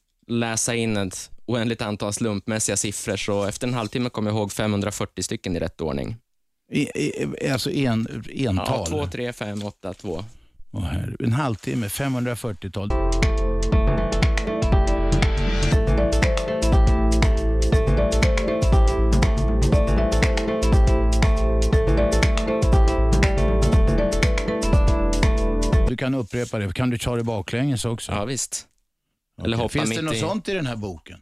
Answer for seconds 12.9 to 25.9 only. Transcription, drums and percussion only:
13.12 closed hi-hat medium
13.22 finger snap medium
13.22 kick loud
13.22 muted conga medium
13.38 closed hi-hat soft
13.63 closed hi-hat medium
13.72 kick loud
13.72 muted conga medium
13.72 high conga medium
13.87 low conga loud
13.98 high conga medium
14.12 closed hi-hat medium
14.12 muted conga soft
14.22 finger snap loud
14.22 kick loud
14.22 high conga medium
14.38 finger snap medium
14.38 closed hi-hat soft
14.47 muted conga medium
14.47 high conga medium
14.62 kick medium
14.62 closed hi-hat medium
14.72 kick loud
14.87 closed hi-hat soft
14.87 muted conga soft
15.12 closed hi-hat medium
15.12 high conga loud
15.12 low conga medium
15.22 finger snap loud
15.22 kick loud
15.37 closed hi-hat soft
15.37 low conga medium
15.47 high conga medium
15.62 closed hi-hat medium
15.62 low conga medium
15.72 kick loud
15.72 muted conga medium
15.72 high conga medium
15.72 shaker medium
15.87 low conga loud
15.87 shaker soft
15.98 high conga medium
16.13 closed hi-hat medium
16.13 muted conga soft
16.13 shaker medium
16.22 finger snap loud
16.22 kick loud
16.22 high conga medium
16.22 shaker medium
16.37 finger snap medium
16.37 closed hi-hat soft
16.37 shaker soft
16.48 muted conga soft
16.48 high conga medium
16.62 closed hi-hat medium
16.62 shaker medium
16.72 kick loud
16.72 shaker medium
16.87 kick medium
16.87 closed hi-hat soft
16.87 muted conga soft
16.87 shaker soft
17.12 closed hi-hat medium
17.12 shaker medium
17.22 finger snap loud
17.22 kick loud
17.22 muted conga medium
17.22 shaker medium
17.37 closed hi-hat soft
17.37 shaker soft
17.62 closed hi-hat medium
17.62 shaker medium
17.72 kick loud
17.72 muted conga soft
17.72 high conga medium
17.72 shaker medium
17.87 low conga loud
17.87 shaker soft
17.98 high conga medium
18.12 closed hi-hat medium
18.12 muted conga soft
18.12 shaker medium
18.22 finger snap loud
18.22 kick loud
18.22 high conga medium
18.22 shaker medium
18.37 finger snap medium
18.37 closed hi-hat soft
18.37 shaker soft
18.47 muted conga medium
18.47 high conga medium
18.62 kick medium
18.62 closed hi-hat medium
18.62 shaker medium
18.72 kick loud
18.72 shaker medium
18.88 closed hi-hat soft
18.88 muted conga soft
18.88 shaker soft
19.13 closed hi-hat medium
19.13 high conga loud
19.13 low conga medium
19.13 shaker medium
19.22 finger snap loud
19.22 kick loud
19.22 shaker medium
19.37 closed hi-hat soft
19.37 low conga medium
19.37 shaker soft
19.48 high conga medium
19.62 closed hi-hat medium
19.62 low conga medium
19.62 shaker medium
19.72 kick loud
19.72 muted conga soft
19.72 high conga medium
19.72 shaker medium
19.87 low conga loud
19.87 shaker soft
19.96 high conga medium
20.12 closed hi-hat medium
20.12 muted conga soft
20.12 shaker medium
20.22 finger snap loud
20.22 kick loud
20.22 high conga medium
20.22 shaker medium
20.37 finger snap medium
20.37 closed hi-hat soft
20.37 shaker soft
20.47 muted conga soft
20.47 high conga medium
20.62 closed hi-hat medium
20.62 shaker medium
20.72 kick loud
20.72 shaker medium
20.87 kick medium
20.87 closed hi-hat soft
20.87 muted conga soft
20.87 shaker soft
21.13 closed hi-hat medium
21.13 shaker medium
21.23 finger snap loud
21.23 kick loud
21.23 muted conga medium
21.23 shaker medium
21.37 closed hi-hat soft
21.37 shaker soft
21.62 closed hi-hat medium
21.62 shaker medium
21.73 kick loud
21.73 muted conga soft
21.73 high conga medium
21.73 shaker medium
21.87 low conga loud
21.87 shaker soft
21.97 high conga medium
22.12 closed hi-hat medium
22.12 muted conga soft
22.12 shaker medium
22.22 finger snap loud
22.22 kick loud
22.22 high conga medium
22.22 shaker medium
22.38 finger snap medium
22.38 closed hi-hat soft
22.38 shaker soft
22.48 muted conga soft
22.48 high conga medium
22.62 kick medium
22.62 closed hi-hat soft
22.62 shaker medium
22.72 kick loud
22.72 shaker medium
22.88 closed hi-hat soft
22.88 muted conga soft
22.88 shaker soft
23.12 closed hi-hat medium
23.12 high conga loud
23.12 low conga medium
23.12 shaker medium
23.23 finger snap loud
23.23 kick loud
23.23 muted conga medium
23.23 shaker medium
23.37 closed hi-hat soft
23.37 low conga medium
23.37 shaker soft
23.48 high conga medium
23.62 closed hi-hat soft
23.62 low conga medium
23.62 shaker medium
23.72 kick loud
23.72 muted conga soft
23.72 high conga medium
23.72 shaker medium
23.87 low conga loud
23.87 shaker soft
23.98 high conga medium
24.12 closed hi-hat medium
24.12 muted conga soft
24.12 shaker medium
24.22 finger snap loud
24.22 kick loud
24.22 high conga medium
24.22 shaker medium
24.38 finger snap medium
24.38 closed hi-hat soft
24.38 shaker soft
24.48 muted conga soft
24.48 high conga medium
24.62 closed hi-hat soft
24.62 shaker medium
24.73 kick loud
24.73 shaker medium
24.87 kick medium
24.87 closed hi-hat soft
24.87 muted conga soft
24.87 shaker soft
25.13 closed hi-hat medium
25.13 shaker medium
25.22 finger snap loud
25.22 kick loud
25.22 muted conga medium
25.22 shaker medium
25.37 closed hi-hat soft
25.37 shaker soft
25.62 closed hi-hat medium
25.62 shaker medium
25.72 kick loud
25.72 muted conga medium
25.72 high conga medium
25.72 shaker medium

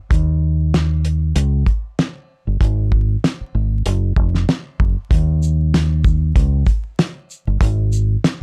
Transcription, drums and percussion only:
0.11 kick loud
0.11 closed hi-hat medium
0.74 snare loud
0.74 closed hi-hat medium
1.05 closed hi-hat soft
1.36 closed hi-hat medium
1.66 kick medium
1.66 closed hi-hat medium
1.99 snare loud
1.99 closed hi-hat medium
2.61 kick loud
2.61 closed hi-hat medium
2.92 kick medium
3.24 snare loud
3.24 closed hi-hat medium
3.86 closed hi-hat medium
4.16 kick medium
4.35 snare soft
4.49 snare loud
4.49 closed hi-hat medium
4.80 kick medium
5.11 kick loud
5.11 closed hi-hat medium
5.43 shaker medium
5.74 snare loud
5.74 closed hi-hat medium
6.05 kick loud
6.05 shaker soft
6.36 kick medium
6.36 closed hi-hat medium
6.67 kick loud
6.67 closed hi-hat soft
6.67 shaker medium
6.99 snare loud
6.99 closed hi-hat medium
7.30 shaker soft
7.61 kick loud
7.61 closed hi-hat medium
7.93 shaker medium
8.24 snare loud
8.24 closed hi-hat loud

